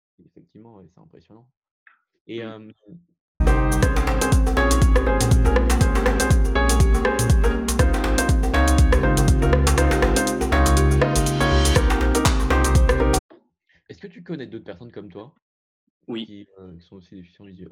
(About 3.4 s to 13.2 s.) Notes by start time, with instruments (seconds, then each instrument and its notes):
Already playing: ambient pad C3 G3 C4 D#4
3.47 analog synth bass G1, felt piano D#4 G4 C5, djembe tone, cabasa
3.72 djembe tone, cabasa
3.83 analog synth bass A#1, ambient pad G#3 A#3, kalimba C4, felt piano C#4 G#4 C5, kick, cross-stick, closed hi-hat, cabasa
3.96 kalimba C4, djembe slap, djembe tone, cabasa
4.07 analog synth bass G#1, kalimba C5, djembe slap
4.21 kalimba C4, felt piano C#4 G#4 C5, closed hi-hat, djembe tone, cabasa
4.32 kalimba C4, kick, closed hi-hat, cabasa
4.47 djembe tone, cabasa
4.57 analog synth bass A#1, felt piano C#4 G#4 C#5, kalimba F4, djembe slap
4.71 kalimba D#4, closed hi-hat, djembe tone, cabasa
4.82 kalimba C4, kick, closed hi-hat, cabasa
4.95 kalimba G4, cross-stick, djembe tone, cabasa
5.07 analog synth bass G#1, felt piano C#4 G#4 C5, kalimba C5
5.21 analog synth bass A#2, closed hi-hat, djembe tone, cabasa
5.31 kalimba C4, kick, closed hi-hat, cabasa
5.45 analog synth bass A#1, felt piano C#4 G#4 A#4, kalimba F4, djembe tone, cabasa
5.56 kalimba F4, cross-stick
5.70 closed hi-hat, djembe slap, djembe tone, cabasa
5.81 analog synth bass A#1, felt piano C#4 G#4 C5, kick, closed hi-hat, cabasa
5.95 kalimba G4, djembe slap, djembe tone, cabasa
6.06 analog synth bass G#1, kalimba C4, cross-stick, djembe slap
6.20 kalimba C4, felt piano C#4 G#4 C5, closed hi-hat, djembe tone, cabasa
6.30 kick, closed hi-hat, cabasa
6.44 kalimba A#4, djembe tone, cabasa
6.55 analog synth bass A#1, felt piano C#4 G#4 C#5
6.69 closed hi-hat, djembe tone, cabasa
6.80 kalimba G4, kick, closed hi-hat, cabasa
6.94 kalimba G4, djembe tone, cabasa
7.05 felt piano C#4 G#4 C5, kalimba G4, cross-stick
7.19 analog synth bass A#2, closed hi-hat, djembe tone, cabasa
7.30 kick, closed hi-hat, cabasa
7.44 felt piano C#4 G#4 A#4, kalimba A#4, djembe tone, cabasa
7.54 kalimba G3
7.68 closed hi-hat, djembe tone, cabasa
7.79 analog synth bass C#2, ambient pad C#3 D#4 F4, kalimba C4, felt piano D#4 F4 C5, kick, cross-stick, closed hi-hat, cabasa
7.93 kalimba C4, djembe slap, djembe tone, cabasa
8.04 analog synth bass G#1, kalimba C5, djembe slap
8.18 kalimba C4, felt piano D#4 F4 C5, closed hi-hat, djembe tone, cabasa
8.29 kalimba C4, kick, closed hi-hat, cabasa
8.43 djembe tone, cabasa
8.54 analog synth bass C#2, felt piano D#4 F4 C#5, kalimba F4, djembe slap
8.68 kalimba D#4, closed hi-hat, djembe tone, cabasa
8.78 kalimba C4, kick, closed hi-hat, cabasa
8.92 kalimba G4, cross-stick, djembe tone, cabasa
9.03 analog synth bass G#1, felt piano D#4 F4 C5, kalimba C5
9.17 analog synth bass G#1, closed hi-hat, djembe tone, cabasa
9.28 kalimba C4, kick, closed hi-hat, cabasa
9.42 analog synth bass C#2, felt piano D#4 F4 A#4, kalimba F4, djembe tone, cabasa
9.53 kalimba F4, cross-stick
9.67 closed hi-hat, djembe slap, djembe tone, cabasa
9.78 analog synth bass C#2, felt piano D#4 F4 C5, cross-stick, closed hi-hat, cabasa
9.91 kalimba G4, djembe slap, djembe tone, cabasa
10.02 analog synth bass G#1, kalimba C4, cross-stick, djembe slap
10.16 kalimba C4, felt piano D#4 F4 C5, closed hi-hat, djembe tone, cabasa
10.27 closed hi-hat, cabasa
10.41 kalimba A#4, djembe tone, cabasa
10.52 analog synth bass C#2, felt piano D#4 F4 C#5, djembe slap
10.66 closed hi-hat, djembe tone, cabasa
10.77 kalimba G4, closed hi-hat, reverse cymbal, cabasa
10.91 kalimba G4, djembe tone, cabasa
11.02 kalimba A#3, felt piano D#4 F4 D#5, cross-stick
11.16 analog synth bass G#1, closed hi-hat, djembe tone, cabasa
11.26 kalimba D#4, closed hi-hat, cabasa
11.40 kalimba A#3, felt piano D#4 F4 C#5, djembe tone, cabasa
11.51 analog synth bass C#2, kalimba G4
11.65 kalimba D#4, closed hi-hat, djembe tone, cabasa
11.76 analog synth bass C2, ambient pad C3 G3 C4 D#4, kalimba C4, felt piano D#4 G4 A#4, kick, cross-stick, closed hi-hat, cabasa
11.90 kalimba C4, djembe slap, djembe tone, cabasa
12.01 analog synth bass A#1, kalimba C5, djembe slap
12.14 kalimba C4, felt piano D#4 G4 A#4, closed hi-hat, djembe tone, cabasa
12.25 kalimba C4, kick, clap, closed hi-hat, cabasa
12.40 djembe tone, cabasa
12.50 analog synth bass C2, felt piano D#4 G4 C5, kalimba F4, djembe slap
12.64 kalimba D#4, closed hi-hat, djembe tone, cabasa
12.75 kalimba C5, kick, closed hi-hat, cabasa
12.89 kalimba G4, cross-stick, djembe tone, cabasa
13.00 analog synth bass A#1, felt piano D#4 G4 A#4, kalimba C5
13.13 analog synth bass G1, closed hi-hat, djembe tone, cabasa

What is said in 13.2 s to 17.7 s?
est-ce que tu connais d'autres personnes comme toi? Oui, qui, euh, qui sont aussi déficients visuels?